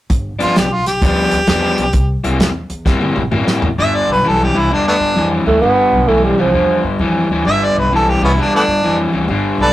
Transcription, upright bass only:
0.10 G1
0.40 G1
0.56 B1
0.86 B1
1.01 D2
1.32 D2
1.48 E2
1.78 B1
1.93 C2
2.23 C2
2.39 E2
2.70 E2
2.86 G2
3.17 G2
3.32 A2
3.62 A1
3.78 G1
4.09 B1
4.25 B1
4.54 C2
4.70 E2
5.00 G2
5.16 F2
5.46 D2
5.63 G1
5.92 B1
6.08 B1
6.38 C2
6.53 E2
6.84 G2
6.99 F2
7.29 D2
7.45 G1
7.75 B1
7.91 B1
8.21 C2
8.37 E2
8.68 G2
8.84 F2
9.12 D2
9.28 G1
9.58 B1

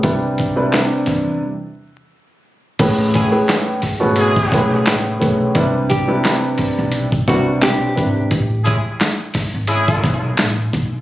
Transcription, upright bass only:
0.04 C2
1.08 E2
2.80 A1
4.03 G#1
4.52 B1
4.87 A1
5.22 B1
5.56 C2
6.78 B1
7.28 C2
7.63 B1
7.98 G#1
8.31 A1
9.54 G#1
10.04 B1
10.39 A1
10.74 B1

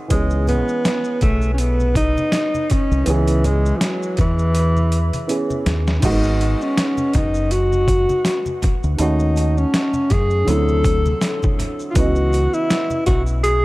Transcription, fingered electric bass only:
0.11 C#2
1.23 B1
2.91 C2
3.07 C#2
4.19 E2
5.66 D#2
6.03 G#1
7.15 F#1
8.84 D2
8.99 D#2
10.12 F#2
10.48 D2
11.96 C#2
13.08 B1

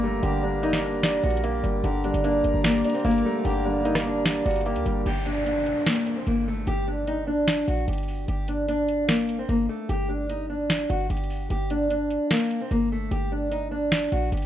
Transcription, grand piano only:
Already playing: D3 G3 A#3 D4 D5
0.03 G3
0.22 D3
0.43 G3
0.63 A#3
1.04 D5
1.24 D4
1.44 A#3
1.63 G3
1.84 D3
2.04 G3
2.24 A#3
2.64 D5
2.85 D4
3.05 A#3
3.25 G3
3.45 D3
3.65 G3
3.85 A#3
4.25 D5
4.46 D4
4.66 A#3
4.85 G3

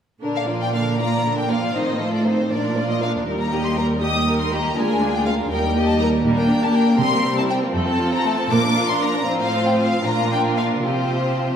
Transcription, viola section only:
0.22 D3 D4
0.48 F3 A#3
0.74 D3 D4
0.99 F3 A#3
1.25 D3 D4
1.50 F3 A#3
1.75 D#3 C4
2.00 F3 A3
2.26 D#3 C4
2.51 F3 D4
2.77 A#3 F4
3.02 F3 D4
3.27 G3 D#4
3.51 A#3 G4
3.76 G3 D#4
4.02 A#3 G4
4.27 G3 D#4
4.51 A#3 G4
4.75 G#3 F4
5.00 A#3 D4
5.24 G#3 F4
5.50 G3 D#4
5.74 A#3 G4
5.99 G3 D#4
6.24 A#3 D4
6.99 G3 C4
7.74 F3
8.50 D4
9.25 F3 C4
10.04 F3 D4
10.85 F3 C4

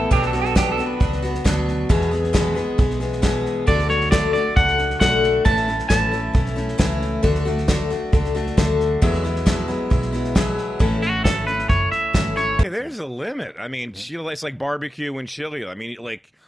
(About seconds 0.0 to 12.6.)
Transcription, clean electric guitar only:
3.68 D5
3.90 C#5
4.11 D5
4.33 D5
4.56 F#5
5.00 F#5
5.45 A5
5.89 A5
11.03 F#4
11.24 A4
11.47 B4
11.69 C#5
11.92 E5
12.37 C#5

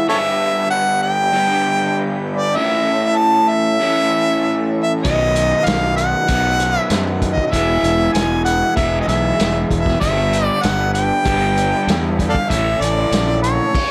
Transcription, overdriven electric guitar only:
0.08 G2 D3 G3 B3 D4
1.33 G2 D3 G3 B3 D4
2.56 A2 E3 A3 C#4 E4
3.79 A2 E3 A3 C#4 E4
5.03 B2 D#3 F#3 B3 D#4
6.28 B2 D#3 F#3 B3 D#4
7.51 E3 G#3 B3 E4
8.76 E3 G#3 B3 E4
10.00 G2 D3 G3 B3 D4
11.24 G2 D3 G3 B3 D4
12.49 A2 E3 A3 C#4 E4

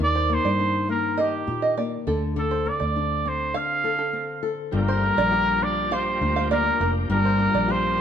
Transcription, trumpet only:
0.04 D5
0.33 C5
0.90 A#4
1.20 G4
2.39 A4
2.68 D5
3.28 C5
3.57 F5
4.74 A#4
5.63 D5
5.93 C5
6.51 A#4
7.12 A#4
7.71 C5

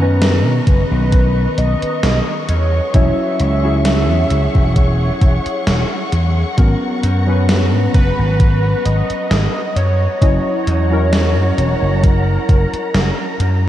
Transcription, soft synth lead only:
0.67 B4
1.58 D#5
2.49 C#5
2.94 E5
4.76 C#5
7.94 B4
8.85 D#5
9.76 C#5
10.22 C#5
12.03 A#4

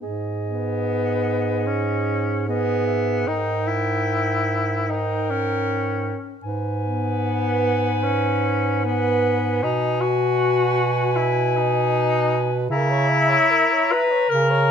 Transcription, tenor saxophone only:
0.46 B3
1.67 C#4
2.49 B3
3.28 D#4
3.67 E4
4.90 D#4
5.30 C#4
6.84 B3
8.04 C#4
8.85 B3
9.63 D#4
10.01 F#4
11.16 E4
11.56 D#4
12.70 E4
13.91 B4
14.29 A#4

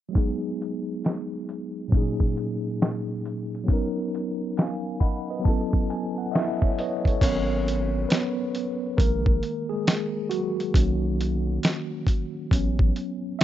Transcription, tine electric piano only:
0.09 F#3 G#3
0.13 B3 D#4
0.18 G#4
1.88 A#2 F#3 A#3
1.93 C#4 D#4 G#4
3.64 F#3 B3
3.68 C#4 D#4
3.73 A#4
4.58 F5 G#5
5.00 D#5 F#5 B5
5.30 B4 D#5
5.39 F#3 B3
5.44 C#4 E4 A5
5.49 A4
5.90 G#5
6.18 F#5
6.32 E4 D#5 E5 F#5
6.62 C#5 E5
6.79 B4 C#5 D#5
7.07 A4 C#5
7.21 F#3 B3 C#4 A#4 C#5
8.09 B3 B4
8.97 D#3 G#3 A#3 A#4
9.69 G#3 G#4
10.30 F#3 F#4
10.74 D#3 A#3 C#4
12.51 F#3 B3 C#4
13.39 E5

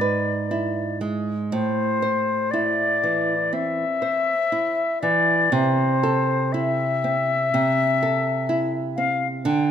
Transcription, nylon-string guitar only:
Already playing: G#2
0.01 B4
0.51 E4
1.01 G#3
1.52 A2
2.02 C5
2.53 E4
3.03 E3
3.53 C4
4.02 C5
4.52 E4
5.03 E3
5.52 C3
6.03 A4
6.54 E4
7.04 C4
7.54 C3
8.03 A4
8.49 E4
8.98 C4
9.45 D3

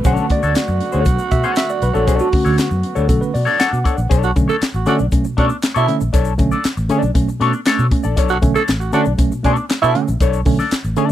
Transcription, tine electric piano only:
0.04 D3 A3 C#4 F#5
0.32 D5
1.31 E5
1.44 F#5
1.57 E5
1.70 D5
1.83 B4
1.96 A4
2.21 F#4
2.33 D3 A3 C#4
3.09 D3 A3 C#4 A4
3.21 B4
3.34 D5
3.60 F#5
4.11 B2
4.36 D3 A3 C#4
4.49 A3 C#4
4.86 D3 A3 C#4
5.12 A3 C#4
5.25 B2
5.38 A3 C#4
5.63 A3 C#4
5.76 B2
5.88 D3 A3 C#4
6.14 B2
6.38 D3 A3 C#4
6.52 A3 C#4
6.89 D3 A3 C#4
7.14 A3 C#4
7.27 B2
7.40 A3 C#4
7.66 A3 C#4
7.79 B2
7.91 A3 C#4
8.16 B2
8.41 D3 A3 C#4
8.55 A3 C#4
8.93 D3 A3 C#4
9.18 A3 C#4
9.31 B2
9.43 A3 C#4
9.69 A3 C#4
9.82 B2
9.95 D3 A3 C#4
10.21 B2
10.46 D3 A3 C#4
10.59 A3 C#4
10.96 D3 A3 C#4

